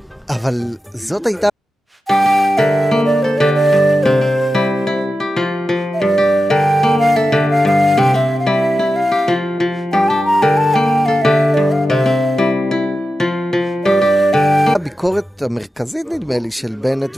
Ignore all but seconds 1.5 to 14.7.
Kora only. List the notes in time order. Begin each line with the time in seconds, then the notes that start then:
2.09 G2 G4
2.26 G4
2.58 D3 A#4
2.91 A#3
3.24 A4
3.40 D3 G4
3.73 G2
4.06 C3 C4
4.21 C4
4.55 G3 E4
4.87 E4
5.20 G4
5.36 F3 F4
5.69 F3
6.02 G2
6.18 G4
6.50 D3 A#4
6.83 A#3
7.16 A4
7.32 D3 G4
7.65 G2
7.97 C3 C4
8.14 C4
8.46 G3 E4
8.79 E4
9.12 G4
9.28 F3 F4
9.60 F3
9.93 G2 G4
10.10 G4
10.42 D3 A#4
10.75 A#3
11.08 A4
11.25 D3 G4
11.57 G2
11.90 C3 C4
12.06 C4
12.38 G3 E4
12.71 E4
13.20 F3 F4
13.53 F3
13.85 G2 G4
14.02 G4
14.34 D3
14.66 A#3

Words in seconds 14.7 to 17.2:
הביקורת המרכזית, נדמה לי, של בנט